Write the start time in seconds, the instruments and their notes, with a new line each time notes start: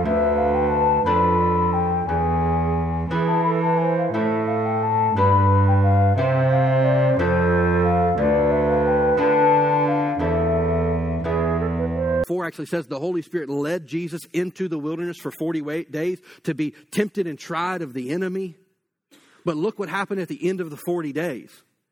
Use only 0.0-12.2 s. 0.04 cello D2, lute D2, flute B4 E5
0.38 flute F5
0.55 flute G5
0.70 flute A5
1.05 cello F2, lute F2 D4 F4 B4, flute A4 B5
1.73 flute G5
2.07 cello E2, lute E2, flute G#4 G#5
3.10 cello E3, lute E3 B3 E4 B4, flute G#4
3.27 flute A5
3.44 flute A4 B5
3.62 flute B4 A5
3.78 flute C5 G#5
3.98 flute F5
4.12 cello A2, lute A2 C4 E4 A4, flute A4 E5
4.47 flute F5
4.66 flute G5
4.83 flute A5
5.15 cello G2, lute G2 D4 G4 B4, flute B4 B5
5.68 flute G5
5.83 flute F5
6.16 cello C3, lute C3 C4 G4 C5, flute C5 E5
6.51 flute F5
6.68 flute E5
6.84 flute D5
7.17 cello F2, lute F2 C4 F4 A4, flute A4 C5
7.84 flute F5
8.18 lute D2, cello D2, flute B4 D5
8.51 flute E5
8.70 flute F5
8.86 flute G5
9.17 lute D3 B3 F4 B4, cello D3, flute A5
9.88 flute F5
10.19 lute E2 C4 E4 A4, cello E2, flute A4 E5
11.24 lute E2 B3 E4 G#4, cello E2, flute G#4
11.61 flute A4
11.79 flute B4
11.95 flute C5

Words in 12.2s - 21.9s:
4 actually says the Holy Spirit led Jesus into the wilderness for 40 days to be tempted and tried of the enemy. But look what happened at the end of the 40 days.